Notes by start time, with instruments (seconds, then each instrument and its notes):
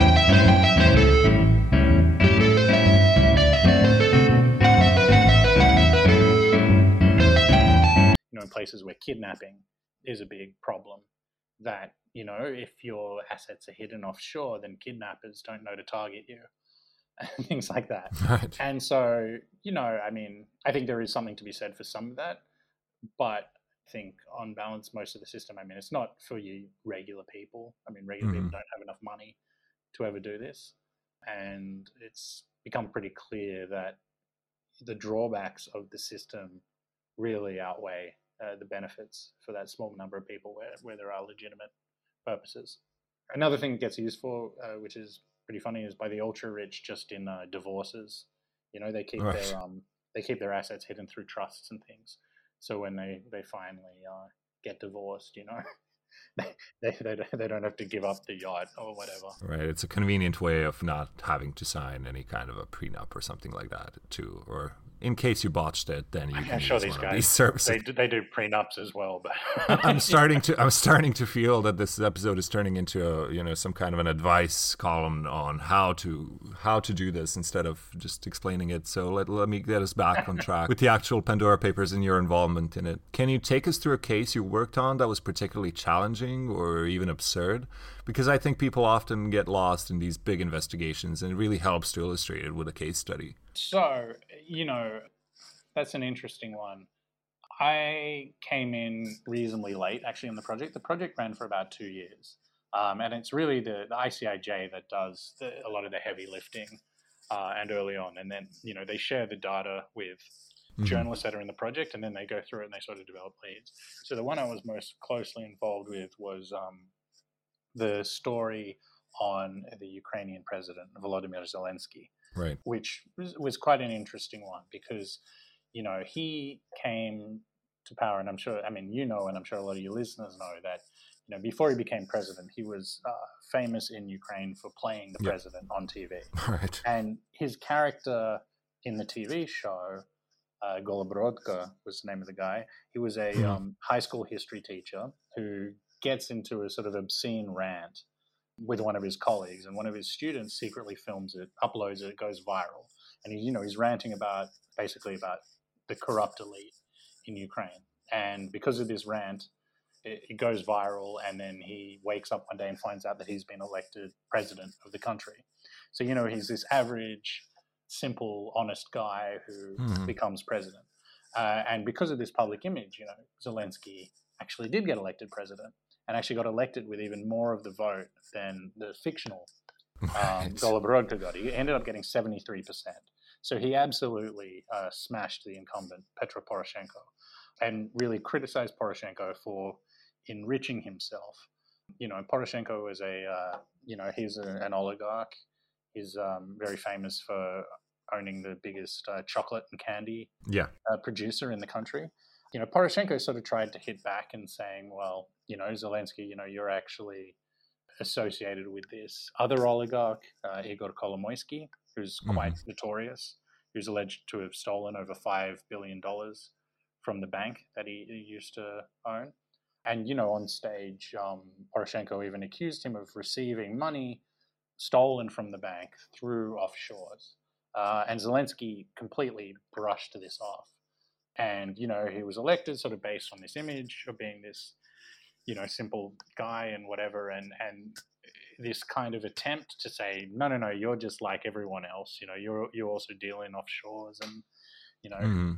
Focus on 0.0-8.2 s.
Already playing: fingered electric bass E2
0.00 electric slide guitar G5
0.16 electric slide guitar E5
0.28 fingered electric bass G2, clean electric guitar A2 G3 C#4 E4
0.32 electric slide guitar C5
0.45 fingered electric bass F#2, electric slide guitar G5
0.64 electric slide guitar E5
0.76 fingered electric bass E2, clean electric guitar A2 G3 C#4 E4
0.80 electric slide guitar C5
0.93 fingered electric bass C#2
0.97 electric slide guitar A4
1.24 fingered electric bass A1, clean electric guitar A2 G3 C#4 E4
1.41 fingered electric bass A1
1.72 fingered electric bass C#2, clean electric guitar A2 G3 C#4 E4
1.89 fingered electric bass E2
2.20 fingered electric bass F#2, clean electric guitar A2 G3 C#4 E4
2.24 electric slide guitar G4
2.37 fingered electric bass A2, electric slide guitar A4
2.57 electric slide guitar C5
2.69 clean electric guitar A2 G3 C#4 E4
2.73 electric slide guitar E5
2.85 fingered electric bass G2
3.16 fingered electric bass C#2, clean electric guitar A2 G3 C#4 E4
3.33 fingered electric bass D2, electric slide guitar D5
3.53 electric slide guitar E5
3.63 fingered electric bass F#2, clean electric guitar D3 A3 C4 F#4
3.68 electric slide guitar D5
3.81 fingered electric bass A2, electric slide guitar C5
4.00 electric slide guitar A4
4.13 fingered electric bass C3, clean electric guitar D3 A3 C4 F#4
4.29 fingered electric bass B2
4.60 fingered electric bass A2, clean electric guitar D3 A3 C4 F#4, electric slide guitar F#5
4.77 fingered electric bass F#2, electric slide guitar E5
4.97 electric slide guitar B4
5.08 fingered electric bass G#1, clean electric guitar D3 A3 C4 F#4, electric slide guitar F#5
5.25 fingered electric bass A1, electric slide guitar E5
5.44 electric slide guitar B4
5.56 fingered electric bass C#2, clean electric guitar A2 G3 C#4 E4
5.60 electric slide guitar F#5
5.73 fingered electric bass E2, electric slide guitar E5
5.93 electric slide guitar B4
6.05 fingered electric bass F#2, clean electric guitar A2 G3 C#4 E4, electric slide guitar A4
6.21 fingered electric bass A2
6.53 clean electric guitar A2 G3 C#4 E4
6.69 fingered electric bass G2
7.00 fingered electric bass F#2, clean electric guitar A2 G3 C#4 E4
7.17 fingered electric bass E2, electric slide guitar C5
7.36 electric slide guitar E5
7.49 fingered electric bass C#2, clean electric guitar A2 G3 C#4 E4, electric slide guitar G5
7.66 fingered electric bass E2
7.84 electric slide guitar A5
7.96 fingered electric bass G2, clean electric guitar A2 G3 C#4 E4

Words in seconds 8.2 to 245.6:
you know in places where kidnapping is a big problem that you know if your assets are hidden offshore then kidnappers don't know to target you and things like that Right. and so, you know, I mean, I think there is something to be said for some of that, but I think on balance, most of the system, I mean, it's not for you regular people. I mean, regular Mhm. people don't have enough money to ever do this. And it's become pretty clear that the drawbacks of the system really outweigh uh, the benefits for that small number of people where, where there are legitimate purposes. Another thing it gets used for, uh, which is pretty funny, is by the ultra rich just in uh, divorces. You know, they keep Right. their um, they keep their assets hidden through trusts and things. So when they they finally uh, get divorced, you know, they, they they don't- they don't have to give up the yacht or whatever. Right. It's a convenient way of not having to sign any kind of a prenup or something like that, too. Or in case you botched it, then you can sure use these guys these services. they do, they do prenups as well, but I'm starting to I'm starting to feel that this episode is turning into a you know some kind of an advice column on how to how to do this instead of just explaining it. So let let me get us back on track with the actual Pandora Papers and your involvement in it. Can you take us through a case you worked on that was particularly challenging or even absurd? Because I think people often get lost in these big investigations, and it really helps to illustrate it with a case study. So, you know, that's an interesting one. I came in reasonably late, actually, in the project. The project ran for about two years. Um, and it's really the, the ICIJ that does the, a lot of the heavy lifting uh, and early on. And then, you know, they share the data with journalists that are in the project and then they go through it and they sort of develop leads. So the one I was most closely involved with was um, the story on the Ukrainian president, Volodymyr Zelensky Right. which was, was quite an interesting one because, you know, he came to power, and I'm sure, I mean, you know, and I'm sure a lot of your listeners know that, you know, before he became president, he was uh, famous in Ukraine for playing the Yeah. president on TV. Right. And his character in the TV show, uh, Goloborodko was the name of the guy. He was a Mhm. um, high school history teacher who gets into a sort of obscene rant with one of his colleagues, and one of his students secretly films it, uploads it, it goes viral, and he, you know, he's ranting about basically about the corrupt elite in Ukraine, and because of this rant, it, it goes viral, and then he wakes up one day and finds out that he's been elected president of the country. So you know, he's this average, simple, honest guy who Mhm. becomes president, uh, and because of this public image, you know, Zelensky actually did get elected president and actually got elected with even more of the vote than the fictional um, Right. Got. He ended up getting 73%. So he absolutely uh, smashed the incumbent, Petro Poroshenko, and really criticized Poroshenko for enriching himself. You know, Poroshenko is a, uh, you know, he's a, an oligarch. He's um, very famous for owning the biggest uh, chocolate and candy Yeah. uh, producer in the country. You know, Poroshenko sort of tried to hit back and saying, well, you know, Zelensky, you know, you're actually associated with this other oligarch, uh, Igor Kolomoisky, who's quite notorious. who's alleged to have stolen over $5 billion from the bank that he, he used to own. And, you know, on stage, um, Poroshenko even accused him of receiving money stolen from the bank through offshores. Uh, and Zelensky completely brushed this off. And, you know, he was elected sort of based on this image of being this, you know, simple guy and whatever. And, and this kind of attempt to say, no, no, no, you're just like everyone else. You know, you're, you also deal in offshores and, you know, mm-hmm.